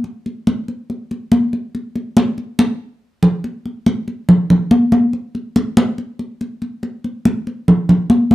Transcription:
0.04 high conga soft
0.26 high conga soft
0.47 high conga medium
0.68 high conga soft
0.90 high conga soft
1.11 high conga soft
1.32 high conga medium
1.53 high conga soft
1.75 high conga soft
1.96 high conga soft
2.17 high conga loud
2.38 high conga soft
2.59 high conga medium
3.23 low conga medium
3.44 high conga soft
3.66 high conga soft
3.86 high conga medium
4.08 high conga soft
4.29 high conga soft
4.29 low conga medium
4.50 high conga soft
4.50 low conga medium
4.71 high conga medium
4.92 high conga medium
5.13 high conga soft
5.35 high conga soft
5.56 high conga medium
5.77 high conga medium
5.98 high conga soft
6.19 high conga soft
6.41 high conga soft
6.62 high conga soft
6.83 high conga soft
7.04 high conga soft
7.25 high conga medium
7.47 high conga soft
7.68 high conga soft
7.68 low conga medium
7.89 high conga soft
7.89 low conga medium
8.10 high conga medium
8.31 high conga medium

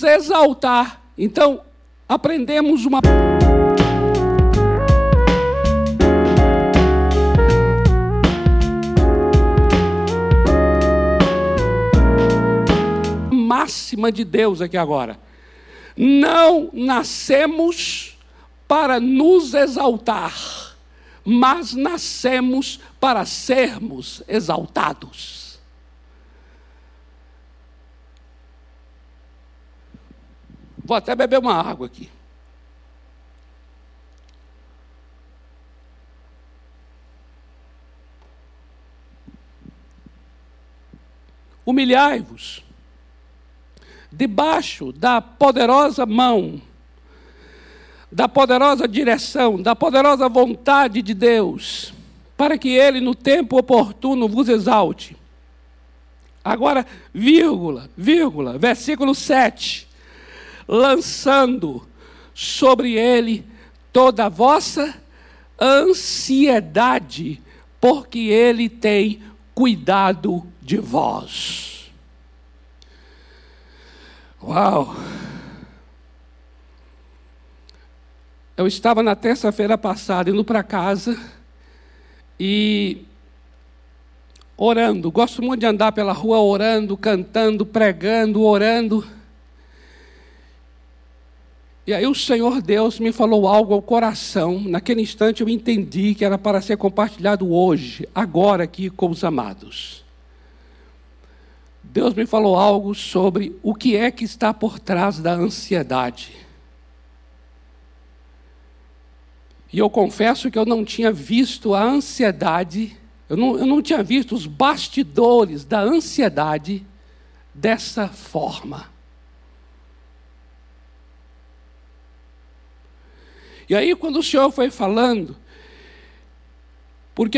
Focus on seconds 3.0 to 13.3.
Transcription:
3.03 3.62 D#2 medium
3.03 3.37 F#3 medium
3.03 3.37 C#4 medium
3.03 3.38 D#4 medium
3.03 3.38 F4 medium
3.03 3.38 G#4 loud
3.03 kick loud
3.03 closed hi-hat loud
3.41 4.72 F#3 medium
3.41 4.73 C#4 medium
3.41 4.73 D#4 medium
3.41 4.73 G#4 medium
3.41 4.19 G#4 medium
3.41 4.73 F5 medium
3.41 kick medium
3.41 closed hi-hat medium
3.65 muted upright bass stroke soft
3.77 4.49 A#1 medium
3.77 snare loud
3.77 closed hi-hat medium
4.15 4.54 F#4 medium
4.15 closed hi-hat medium
4.39 kick medium
4.53 5.23 G#1 loud
4.53 4.80 G#4 loud
4.53 closed hi-hat medium
4.79 5.17 C#5 loud
4.88 kick medium
4.88 closed hi-hat medium
5.13 5.55 B4 loud
5.13 kick medium
5.27 5.62 C#2 medium
5.27 snare loud
5.27 closed hi-hat medium
5.53 5.89 C#5 medium
5.64 5.99 D2 medium
5.64 closed hi-hat medium
5.86 closed hi-hat soft
6.00 6.58 D#2 medium
6.00 6.33 F#3 medium
6.00 6.33 C#4 medium
6.00 6.34 D#4 medium
6.00 6.34 F4 medium
6.00 6.34 G#4 loud
6.00 closed hi-hat medium
6.25 snare soft
6.37 7.69 F#3 medium
6.37 7.69 C#4 medium
6.37 7.69 D#4 medium
6.37 7.69 G#4 loud
6.37 7.69 F5 medium
6.37 kick medium
6.37 closed hi-hat medium
6.62 muted upright bass stroke soft
6.74 7.45 C#2 loud
6.74 7.11 F#4 medium
6.74 snare medium
6.74 closed hi-hat medium
7.11 7.35 G#4 medium
7.11 open hi-hat medium
7.35 7.89 A#4 loud
7.35 kick medium
7.48 8.19 A#1 loud
7.48 closed hi-hat medium
7.85 8.12 F#4 loud
7.85 kick medium
7.85 closed hi-hat medium
8.10 8.26 G#4 loud
8.23 8.58 D#2 medium
8.23 8.98 F4 medium
8.23 snare loud
8.23 closed hi-hat medium
8.46 kick medium
8.60 8.95 D2 medium
8.60 closed hi-hat medium
8.83 closed hi-hat soft
8.96 9.67 D#2 loud
8.96 10.28 C#4 medium
8.96 10.28 D#4 medium
8.96 10.28 F4 medium
8.96 10.28 F#4 medium
8.96 10.28 G#4 medium
8.96 10.12 G#4 medium
8.96 kick loud
8.96 closed hi-hat medium
9.33 kick medium
9.33 closed hi-hat medium
9.58 kick medium
9.70 10.42 F2 medium
9.70 snare medium
9.70 closed hi-hat medium
10.07 10.49 A#4 medium
10.07 closed hi-hat medium
10.31 kick medium
10.45 11.16 C#2 medium
10.45 11.76 F#3 medium
10.45 11.76 C#4 medium
10.45 11.76 D#4 medium
10.45 11.77 F4 medium
10.45 11.77 G#4 medium
10.45 11.23 D#5 loud
10.45 closed hi-hat medium
10.81 closed hi-hat medium
11.20 11.55 D#2 medium
11.20 11.60 C#5 loud
11.20 snare loud
11.20 closed hi-hat medium
11.57 11.92 A1 medium
11.57 11.97 B4 medium
11.57 closed hi-hat medium
11.93 12.64 A#1 medium
11.93 13.24 G#3 medium
11.93 13.24 A#3 medium
11.93 13.24 C#4 medium
11.93 13.25 E4 medium
11.93 13.25 A#4 medium
11.93 12.69 A#4 medium
11.93 kick loud
11.93 closed hi-hat medium
12.18 snare soft
12.30 closed hi-hat medium
12.67 13.31 E2 medium
12.67 13.15 G#4 medium
12.67 snare medium
12.67 closed hi-hat medium
13.04 closed hi-hat medium

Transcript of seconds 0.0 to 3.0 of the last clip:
exaltar. Então, aprendemos uma